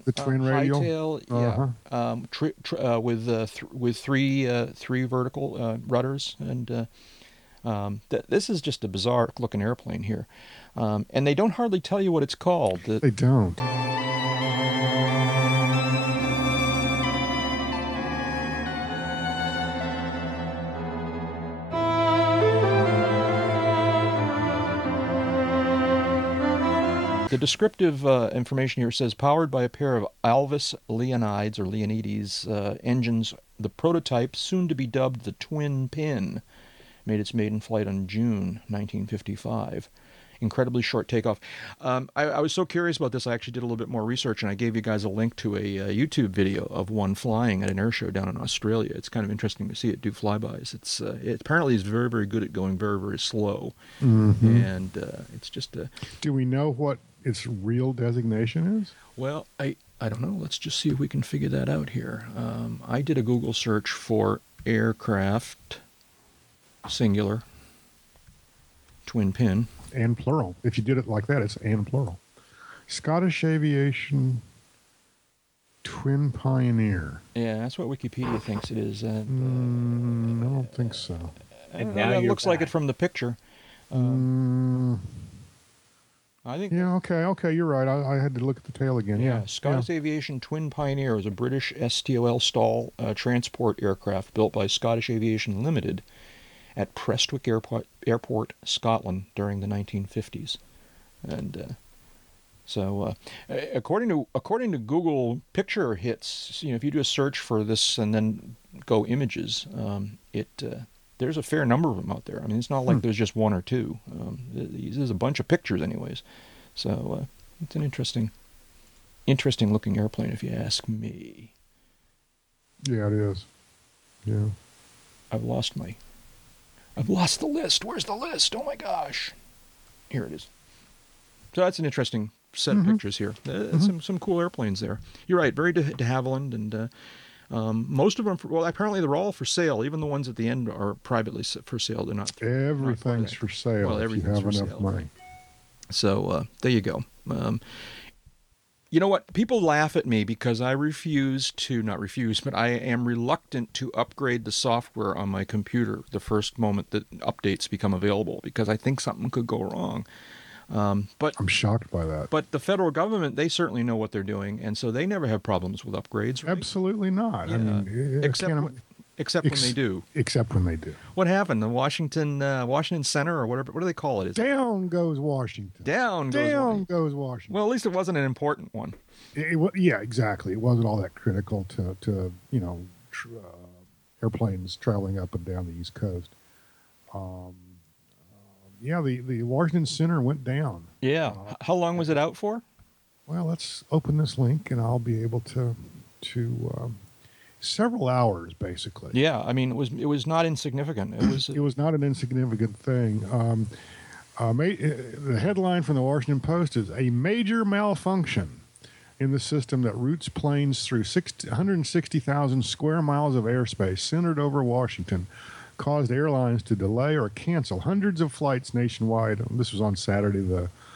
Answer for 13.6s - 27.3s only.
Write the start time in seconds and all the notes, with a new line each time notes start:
Already playing: C3 C4 A4 A5
13.98 B5
14.41 C6
15.07 D6
15.73 E6
16.17 D2 F4 D6
17.03 B5
17.72 A5
17.95 D#2 F#4 G#5
18.65 F#5
18.86 E2 C4 A4 F#5
19.80 E5
20.75 B3 G#4
21.71 A2 E4 C5 E5
22.40 A4 A5
22.62 G4 G5
22.85 F4 F5
23.06 E4 E5
23.28 F4
23.33 F5
23.49 E4
23.55 E5
24.16 D4 D5
24.40 F2 E5
24.85 C4 C5
26.40 D4 D5
26.61 E4 E5
26.84 F4 F5
27.04 G#2 E4 E5